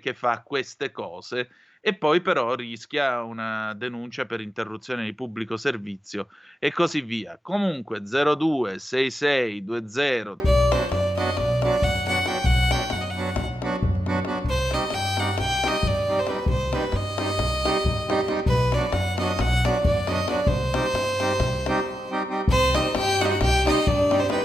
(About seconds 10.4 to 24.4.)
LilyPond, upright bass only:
\new Staff \with { instrumentName = "Upright bass" } { \clef bass \time 9/8 \tempo 4. = 90 b,,4 fis,4 b,,4 fis,4. | b,,4 fis,4 b,,4 fis,4. | c,4 g,4 c,4 g,4. | c,4 g,4 c,4 g,4. |
b,,4 fis,4 b,,4 fis,4. | c,4 g,4 c,4 r4. | c,4 g,4 c,4 g,4. | }